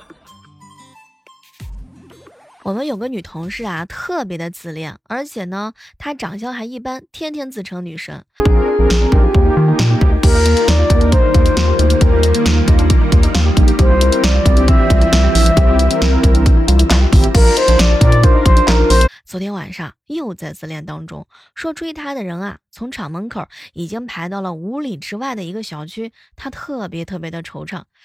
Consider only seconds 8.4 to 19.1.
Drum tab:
CC |----------------|x---------------|----------------|----------------|
HH |----------------|x-xxx-xxx-xxx-xx|x-xxx-xxx-xxx-xx|x-xxx-xxx-xxx-ox|
CP |----------------|----------------|----------------|----------------|
SD |----o-------o---|----o-------o---|----o-------o---|----o-------o---|
BD |o-----o-o-----o-|o-----o-o-o-----|o-----o-o-o---o-|o-----o-o-o-----|

CC |----------------|x---------------|
HH |x-xxx-xxx-xxx-ox|x-xxx-xxx-xxx-ox|
CP |------------x---|------------x---|
SD |----o-------o---|----o-------o---|
BD |o-----o-o-----o-|o-----o-o-o-----|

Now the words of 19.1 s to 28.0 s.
昨天晚上又在自恋当中，说追她的人啊，从厂门口已经排到了五里之外的一个小区，她特别特别的惆怅。